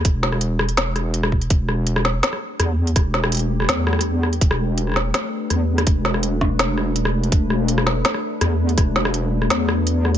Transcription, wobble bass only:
X:1
M:4/4
L:1/8
Q:1/4=165
K:Em
V:1 name="Wobble bass" clef=bass
E,,,4 E,,,4 | E,,,4 z2 E,,2 | E,,,4 E,,4 | E,,,4 z2 E,,2 |
E,,,4 E,,,4 | E,,,4 z2 E,,2 | E,,,4 E,,4 |]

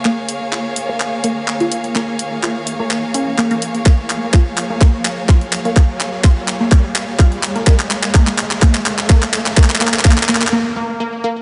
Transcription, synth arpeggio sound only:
X:1
M:4/4
L:1/16
Q:"Swing 16ths" 1/4=126
K:Bbm
V:1 name="Synth arpeggio sound"
B, z3 F z2 B, z2 B, z2 F z2 | B, z3 F z2 B, z2 D z B, B, z2 | B, z3 F z2 B, B, z3 F z2 B, | B, z3 F z2 B, B, z3 F z2 B, |
B, z3 B, z3 B, z3 B, z3 | B, z B, z B, z B, z B, z B, z B, z B, z |]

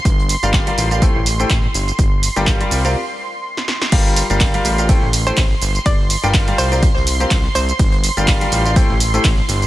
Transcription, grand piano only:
X:1
M:4/4
L:1/16
Q:"Swing 16ths" 1/4=124
K:Gdor
V:1 name="Grand piano"
z3 [G,FGBdf] [G,FGBdf] [G,FGBdf]2 [FGBdf] [A,EGAcg] z2 [A,EGAcg] z4 | z3 [G,FGBdg] [FGBd] [G,FGBdf]2 [CFGBdf] z8 | [G,FGBdf]3 [G,FGBdf] [G,FGd] [G,FGBdf]2 [FGBdf] [A,EGAcg] z2 [A,EGAcg] z4 | z3 [G,FGBdg] [G,FGBf] [G,FGBdf]2 [CFGBdf] z3 [CFGBcf] z4 |
z3 [G,FGBdf] [Ff] [G,FGBdf]2 [FGBdf] [A,EGAcg] z2 [A,EGAcg] z4 |]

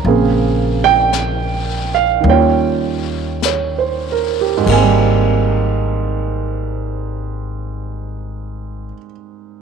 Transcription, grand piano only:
X:1
M:4/4
L:1/16
Q:"Swing" 1/4=48
K:Ab
V:1 name="Grand piano"
z2 g4 f2 g4 d c B G | a16 |]
V:2 name="Grand piano"
[D,B,CA]8 [E,G,DFd]8 | [A,,G,A,B,C]16 |]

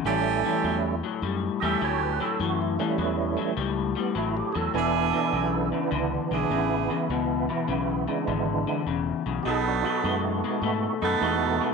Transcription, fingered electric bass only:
X:1
M:4/4
L:1/8
Q:"Swing" 1/4=102
K:A
V:1 name="Fingered electric bass" clef=bass
A,,,2 E,,2 F,, E,, D,,2 | F,,2 E,,2 C,,2 A,,, E,, | E,,,2 B,,,2 C,, B,,, A,,,2 | C,,2 B,,,2 G,,,2 E,,, B,,, |
B,,,2 F,,2 G,, F,, E,,2 |]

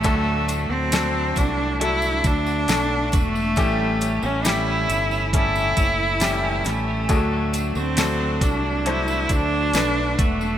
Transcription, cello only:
X:1
M:4/4
L:1/16
Q:1/4=68
K:Dmix
V:1 name="Cello"
A,3 C3 D2 E2 D4 A,2- | A,3 ^C E4 E6 A,2- | A,3 C3 D2 E2 D4 A,2 |]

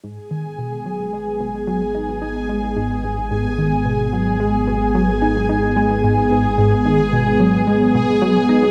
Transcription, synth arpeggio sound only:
X:1
M:4/4
L:1/8
Q:1/4=110
K:G#m
V:1 name="Synth arpeggio sound" clef=bass
G,, D, B,, F, G, B,, F, D | D G, G,, G,, G,, D, B,, F, | G, B,, F, D D G, G,, G,, | G,, D, B,, F, G, B,, F, D |]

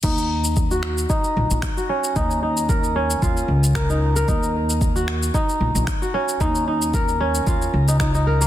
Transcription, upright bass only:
X:1
M:4/4
L:1/16
Q:"Swing 16ths" 1/4=113
K:Ebm
V:1 name="Upright bass" clef=bass
E,,8 z2 B,,, B,,, z4 | E,,8 E,, z D,,6 | E,,8 z2 B,,, B,,, z4 | E,,8 E,, z D,,6 |]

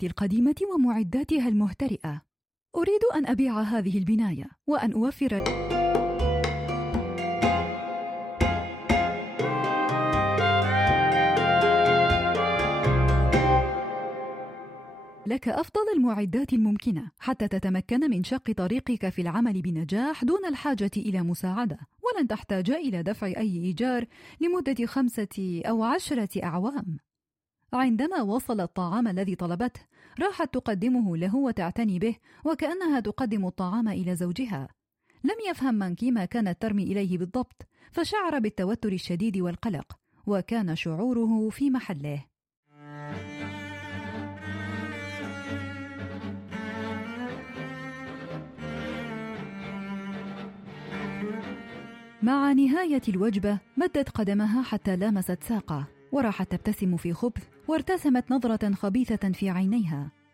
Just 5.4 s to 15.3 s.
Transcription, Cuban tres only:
X:1
M:4/4
L:1/8
Q:1/4=122
K:Cm
V:1 name="Cuban tres"
d F2 =B2 d2 f | [FAc] z3 [FAc] z [FAc] z | z E2 G2 c2 f | F A2 F2 A2 c |
[CGc] z6 z |]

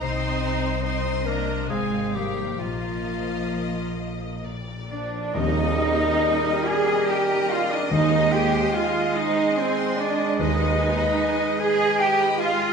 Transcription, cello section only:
X:1
M:3/4
L:1/16
Q:1/4=71
K:Eb
V:1 name="Cello section"
C4 C2 B,2 A,2 G,2 | F,8 z2 D2 | E6 A2 G2 F D | E2 G2 F2 E2 C2 D2 |
E6 A2 G2 F2 |]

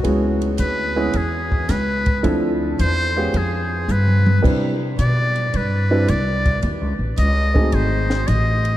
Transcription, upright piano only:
X:1
M:4/4
L:1/8
Q:"Swing" 1/4=110
K:C#phr
V:1 name="Upright piano"
[G,B,CEG]3 [G,B,CEG] z4 | [=F,=CDEA]3 [G,B,^C=F=G] z4 | [=G,=CDEB] z4 [G,CDEB] z2 | z3 [F,A,=C^DG]3 z2 |]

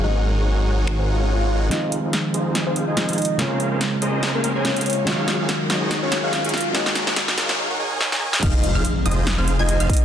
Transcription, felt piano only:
X:1
M:4/4
L:1/8
Q:"Swing 16ths" 1/4=143
K:Fphr
V:1 name="Felt piano"
[G,B,DEA]8 | [E,F,A,CF]6 [E,F,A,CF]2 | [D,A,B,CF]6 [D,A,B,CF]2 | [E,G,A,DF]6 [E,G,A,DF]2 |
[E,A,B,DG]4 z4 | z8 |]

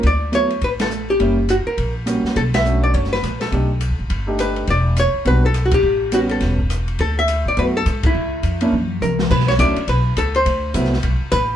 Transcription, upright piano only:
X:1
M:4/4
L:1/8
Q:"Swing" 1/4=208
K:D
V:1 name="Upright piano"
z2 [F,A,B,E] z4 z | [G,^A,CE] z4 z [G,A,CF]2 | z2 [A,CDF]3 z3 | [A,D^DG] z4 [A,=D^DG]3 |
z4 [G,B,DF] z3 | z2 [G,B,CF]3 z3 | z4 [A,B,EF] z3 | z3 [^A,CDE] z4 |
z2 [F,A,CDE] z4 z | z2 [F,A,B,=CE] z4 z |]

